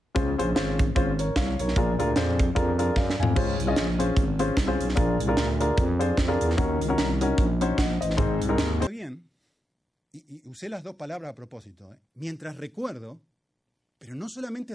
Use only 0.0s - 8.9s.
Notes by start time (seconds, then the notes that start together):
0.15 C#2 C#3 C#4 F4 G#4 C5, kick, closed hi-hat
0.38 A#1 C#4 F4 G#4 C5, closed hi-hat
0.55 G#1 C#4 F4 G#4 C5, snare, closed hi-hat
0.79 kick, closed hi-hat
0.95 G#1 C#4 F4 G#4 C5, kick, closed hi-hat
1.19 A#4 C#5, closed hi-hat
1.36 C2 C#5 F5, kick, snare, closed hi-hat
1.59 B1 A#4 C#5, closed hi-hat
1.68 snare
1.76 A#1 A#2 D4 F4 G#4 A#4, kick, closed hi-hat
1.99 D2 D4 F4 G#4 A#4, closed hi-hat
2.16 F2 D4 F4 G#4 C5, snare, closed hi-hat
2.39 kick, closed hi-hat
2.55 F2 D4 F4 G#4 A#4, kick, closed hi-hat
2.78 D4 F4 G#4 A#4, closed hi-hat
2.96 F#2 D5 F5, kick, snare
3.10 snare
3.19 F2 F5 G#5, floor tom
3.35 C#2 C#3 C#4 F4 G#4 C5, kick, crash
3.60 C2, closed hi-hat
3.67 C#4 F4 G#4 D#5
3.76 A#1, snare, closed hi-hat
3.99 C#4 F4 G#4 C5, closed hi-hat
4.17 G#1, kick, closed hi-hat
4.39 C#4 F4 G#4 C5, closed hi-hat
4.57 C2, kick, snare, closed hi-hat
4.67 C#4 F4 G#4 C5
4.80 B1, closed hi-hat
4.89 snare
4.95 A#1 A#2 D4 F4 G#4 A#4, kick, closed hi-hat
5.20 C2, closed hi-hat
5.27 D4 F4 G#4 A#4
5.37 D2, snare, closed hi-hat
5.60 D4 F4 G#4 A#4, closed hi-hat
5.78 F2, kick, closed hi-hat
5.99 D4 F4 G#4 C5, closed hi-hat
6.17 F2, kick, snare, closed hi-hat
6.28 D4 F4 G#4 A#4
6.41 E2, closed hi-hat
6.50 snare
6.57 D#2 D#3 C#4 D#4 F#4 A#4, kick, closed hi-hat
6.81 C#2, closed hi-hat
6.88 C#4 D#4 F#4 A#4
6.98 C2, snare, closed hi-hat
7.21 C#4 D#4 F#4 A#4, closed hi-hat
7.38 A#1, kick, closed hi-hat
7.61 C#4 D#4 F#4 C5, closed hi-hat
7.78 A#1 D#5 F#5, kick, snare, closed hi-hat
8.01 A1 C5 D#5, closed hi-hat
8.10 snare
8.17 G#1 G#2 C4 D#4 G#4 C5, kick, closed hi-hat
8.42 C2, closed hi-hat
8.49 C4 D#4 G#4 A#4
8.58 D#2, snare, closed hi-hat
8.80 C4 D#4 G#4 C5, closed hi-hat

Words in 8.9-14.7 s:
bien, y, usé las dos palabras a propósito, ¿eh? mientras recuerdo, pero no solamente